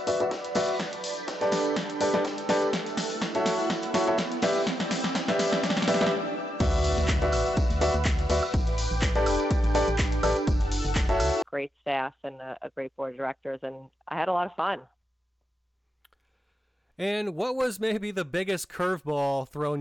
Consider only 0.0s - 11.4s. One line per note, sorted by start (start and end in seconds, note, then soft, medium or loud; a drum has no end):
0.00 1.46 E4 medium
0.00 3.41 B4 medium
0.00 1.58 D5 medium
0.00 2.69 D5 medium
0.00 0.78 F#5 medium
0.00 0.80 F#5 medium
0.00 2.69 B5 medium
0.00 0.78 E6 medium
0.00 riser medium
0.07 0.18 F#4 medium
0.07 0.18 B4 medium
0.07 0.18 D5 medium
0.07 0.18 E5 medium
0.07 open hi-hat loud
0.07 tambourine medium
0.20 0.29 F#4 medium
0.20 0.29 B4 medium
0.20 0.29 D5 medium
0.20 0.29 E5 medium
0.20 closed hi-hat soft
0.20 tambourine soft
0.31 kick loud
0.31 snare loud
0.31 closed hi-hat medium
0.31 tambourine soft
0.31 shaker medium
0.44 closed hi-hat medium
0.44 tambourine soft
0.55 0.72 F#4 medium
0.55 0.72 B4 medium
0.55 0.72 D5 medium
0.55 0.72 E5 loud
0.55 snare medium
0.55 open hi-hat medium
0.55 open hi-hat loud
0.55 tambourine loud
0.69 closed hi-hat soft
0.69 tambourine soft
0.79 2.73 D4 medium
0.79 4.39 A5 medium
0.79 2.71 G6 medium
0.79 kick loud
0.79 snare medium
0.79 closed hi-hat medium
0.79 tambourine medium
0.79 shaker medium
0.86 5.31 A4 medium
0.93 closed hi-hat medium
0.93 tambourine soft
1.04 open hi-hat loud
1.04 tambourine medium
1.17 closed hi-hat soft
1.17 tambourine soft
1.28 kick loud
1.28 snare loud
1.28 closed hi-hat medium
1.28 tambourine soft
1.28 shaker medium
1.41 1.98 G4 medium
1.41 1.98 A4 medium
1.41 1.98 B4 medium
1.41 1.98 D5 medium
1.41 snare medium
1.41 closed hi-hat medium
1.41 tambourine soft
1.52 snare medium
1.52 open hi-hat loud
1.52 tambourine medium
1.65 2.73 G5 medium
1.65 tambourine soft
1.76 kick loud
1.76 snare medium
1.76 closed hi-hat medium
1.76 tambourine soft
1.76 shaker medium
1.90 closed hi-hat medium
1.90 tambourine soft
2.01 2.12 G4 medium
2.01 2.12 A4 medium
2.01 2.12 B4 medium
2.01 2.12 D5 medium
2.01 open hi-hat loud
2.01 tambourine medium
2.13 2.23 G4 medium
2.13 2.23 A4 medium
2.13 2.23 B4 medium
2.13 2.23 D5 medium
2.13 snare medium
2.13 closed hi-hat soft
2.13 tambourine soft
2.24 kick loud
2.24 snare loud
2.24 closed hi-hat medium
2.24 tambourine medium
2.24 shaker medium
2.38 closed hi-hat medium
2.38 tambourine soft
2.49 2.66 G4 medium
2.49 2.66 A4 medium
2.49 2.66 B4 medium
2.49 2.66 D5 loud
2.49 snare medium
2.49 open hi-hat loud
2.49 tambourine medium
2.62 closed hi-hat soft
2.62 tambourine soft
2.73 6.12 E4 medium
2.73 4.41 E5 medium
2.73 4.41 F#6 medium
2.73 kick loud
2.73 snare medium
2.73 closed hi-hat medium
2.73 tambourine medium
2.73 shaker medium
2.86 closed hi-hat soft
2.86 closed hi-hat medium
2.86 tambourine soft
2.97 snare medium
2.97 open hi-hat loud
2.97 tambourine loud
3.10 4.43 F#5 medium
3.10 closed hi-hat soft
3.10 tambourine soft
3.21 kick loud
3.21 snare loud
3.21 snare medium
3.21 closed hi-hat medium
3.21 tambourine medium
3.34 3.92 F#4 medium
3.34 3.92 A4 medium
3.34 3.92 C#5 medium
3.34 3.92 E5 medium
3.34 snare soft
3.34 closed hi-hat medium
3.34 tambourine soft
3.46 snare medium
3.46 open hi-hat loud
3.46 tambourine loud
3.59 tambourine soft
3.70 kick loud
3.70 snare medium
3.70 closed hi-hat medium
3.70 tambourine medium
3.82 closed hi-hat soft
3.82 tambourine soft
3.94 4.05 F#4 medium
3.94 4.05 A4 medium
3.94 4.05 C#5 medium
3.94 4.05 E5 medium
3.94 snare medium
3.94 open hi-hat loud
3.94 tambourine loud
4.07 4.17 F#4 medium
4.07 4.17 A4 medium
4.07 4.17 C#5 medium
4.07 4.17 E5 medium
4.07 closed hi-hat soft
4.07 tambourine soft
4.18 kick loud
4.18 snare medium
4.18 snare loud
4.18 closed hi-hat medium
4.18 tambourine medium
4.18 shaker medium
4.32 closed hi-hat medium
4.32 tambourine soft
4.42 4.59 G4 loud
4.42 4.59 B4 medium
4.42 4.59 D5 medium
4.42 6.58 D5 medium
4.42 4.59 E5 loud
4.42 6.58 G5 medium
4.42 6.58 E6 medium
4.42 snare medium
4.42 open hi-hat medium
4.42 open hi-hat loud
4.42 tambourine loud
4.55 closed hi-hat soft
4.55 tambourine soft
4.67 kick loud
4.67 snare medium
4.67 closed hi-hat medium
4.67 tambourine medium
4.67 shaker medium
4.80 snare medium
4.80 closed hi-hat medium
4.80 tambourine soft
4.91 6.12 D5 medium
4.91 snare loud
4.91 open hi-hat loud
4.91 tambourine medium
5.04 snare medium
5.04 tambourine soft
5.13 6.12 G5 medium
5.13 kick loud
5.13 snare loud
5.13 closed hi-hat medium
5.13 tambourine medium
5.28 5.85 G4 medium
5.28 5.85 B4 medium
5.28 5.85 D5 medium
5.28 5.85 E5 medium
5.28 snare medium
5.28 closed hi-hat medium
5.28 tambourine soft
5.39 snare loud
5.39 open hi-hat loud
5.39 tambourine loud
5.53 snare medium
5.53 closed hi-hat soft
5.53 tambourine soft
5.63 kick loud
5.63 snare loud
5.63 closed hi-hat medium
5.63 tambourine medium
5.70 snare medium
5.77 snare medium
5.77 closed hi-hat medium
5.77 tambourine soft
5.82 snare medium
5.88 5.99 G4 medium
5.88 5.99 B4 medium
5.88 5.99 D5 medium
5.88 5.99 E5 medium
5.88 snare loud
5.88 open hi-hat loud
5.88 tambourine medium
5.94 snare loud
6.01 6.10 G4 medium
6.01 6.10 B4 medium
6.01 6.10 D5 medium
6.01 6.10 E5 medium
6.01 snare medium
6.01 tambourine soft
6.06 snare medium
6.60 6.94 D2 loud
6.60 7.17 F#4 loud
6.60 7.17 B4 medium
6.60 10.44 B4 medium
6.60 7.17 D5 medium
6.60 7.17 E5 loud
6.60 8.52 F#5 medium
6.60 8.52 E6 medium
6.60 kick loud
6.60 closed hi-hat medium
6.60 crash loud
6.60 ride medium
6.60 tambourine medium
6.60 impact medium
6.60 shaker medium
6.73 closed hi-hat medium
6.73 closed hi-hat soft
6.73 tambourine soft
6.84 open hi-hat loud
6.84 tambourine medium
6.98 7.34 D2 medium
6.98 closed hi-hat soft
6.98 tambourine soft
7.08 kick loud
7.08 snare loud
7.08 clap loud
7.08 closed hi-hat medium
7.08 ride medium
7.08 tambourine medium
7.16 11.16 B4 medium
7.21 7.79 F#4 medium
7.21 7.79 B4 medium
7.21 7.79 D5 medium
7.21 7.79 E5 medium
7.21 snare soft
7.21 closed hi-hat medium
7.21 tambourine soft
7.32 7.44 A1 loud
7.32 open hi-hat loud
7.32 tambourine medium
7.32 high woodblock medium
7.46 8.54 F#5 medium
7.46 tambourine soft
7.57 kick loud
7.57 closed hi-hat medium
7.57 ride medium
7.57 tambourine medium
7.57 shaker medium
7.70 7.90 D2 medium
7.70 closed hi-hat medium
7.70 closed hi-hat soft
7.70 tambourine soft
7.81 7.92 F#4 loud
7.81 7.92 B4 medium
7.81 7.92 D5 medium
7.81 7.92 E5 loud
7.81 open hi-hat loud
7.81 tambourine medium
7.94 8.27 D2 medium
7.94 closed hi-hat soft
7.94 tambourine soft
8.05 kick loud
8.05 snare loud
8.05 clap loud
8.05 closed hi-hat medium
8.05 ride medium
8.05 tambourine medium
8.19 closed hi-hat medium
8.19 tambourine soft
8.30 8.41 D2 loud
8.30 8.41 F#4 medium
8.30 8.41 B4 medium
8.30 8.41 D5 medium
8.30 8.41 E5 medium
8.30 open hi-hat loud
8.30 open hi-hat medium
8.30 tambourine loud
8.42 closed hi-hat soft
8.42 tambourine soft
8.42 high woodblock medium
8.54 8.88 A1 loud
8.54 10.47 D4 medium
8.54 10.45 G5 medium
8.54 10.45 D6 medium
8.54 kick loud
8.54 closed hi-hat medium
8.54 ride medium
8.54 tambourine medium
8.54 shaker medium
8.67 closed hi-hat medium
8.67 tambourine soft
8.78 10.47 G5 medium
8.78 open hi-hat loud
8.78 tambourine loud
8.91 9.28 A1 medium
8.91 tambourine soft
9.02 kick loud
9.02 snare loud
9.02 clap loud
9.02 closed hi-hat medium
9.02 ride medium
9.02 tambourine medium
9.15 9.72 G4 medium
9.15 9.72 A4 medium
9.15 9.72 B4 medium
9.15 9.72 D5 medium
9.15 snare medium
9.15 closed hi-hat medium
9.15 tambourine soft
9.26 9.37 E1 loud
9.26 open hi-hat loud
9.26 tambourine loud
9.26 high woodblock medium
9.40 closed hi-hat soft
9.40 tambourine soft
9.51 kick loud
9.51 closed hi-hat medium
9.51 ride medium
9.51 tambourine medium
9.51 shaker medium
9.64 9.83 A1 medium
9.64 closed hi-hat medium
9.64 tambourine soft
9.75 9.86 G4 loud
9.75 9.86 A4 medium
9.75 9.86 B4 medium
9.75 9.86 D5 loud
9.75 open hi-hat loud
9.75 tambourine loud
9.88 10.20 A1 medium
9.88 closed hi-hat soft
9.88 tambourine soft
9.98 kick loud
9.98 snare loud
9.98 clap loud
9.98 closed hi-hat medium
9.98 ride medium
9.98 tambourine medium
10.12 closed hi-hat medium
10.12 tambourine soft
10.23 10.34 A1 loud
10.23 10.34 G4 medium
10.23 10.34 A4 medium
10.23 10.34 B4 medium
10.23 10.34 D5 medium
10.23 open hi-hat loud
10.23 tambourine loud
10.23 high woodblock medium
10.23 shaker medium
10.36 closed hi-hat soft
10.36 tambourine soft
10.47 10.81 F#1 loud
10.47 11.42 E4 medium
10.47 11.42 A4 medium
10.47 11.42 F#5 medium
10.47 11.42 E6 medium
10.47 kick loud
10.47 closed hi-hat medium
10.47 ride medium
10.47 tambourine medium
10.61 closed hi-hat medium
10.61 closed hi-hat soft
10.61 tambourine soft
10.72 open hi-hat loud
10.72 tambourine medium
10.84 11.21 F#1 medium
10.84 closed hi-hat soft
10.84 tambourine soft
10.95 11.42 F#5 medium
10.95 kick loud
10.95 snare loud
10.95 clap loud
10.95 closed hi-hat medium
10.95 ride medium
10.95 tambourine medium
11.01 11.42 A4 medium
11.09 11.42 F#4 medium
11.09 11.42 A4 medium
11.09 11.42 C#5 medium
11.09 11.42 E5 loud
11.09 snare soft
11.09 closed hi-hat medium
11.09 tambourine soft
11.20 11.31 C#2 loud
11.20 open hi-hat loud
11.20 tambourine loud
11.20 high woodblock medium
11.33 tambourine soft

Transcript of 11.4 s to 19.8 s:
great staff and a, a great board of directors, and I had a lot of fun. And what was maybe the biggest curveball thrown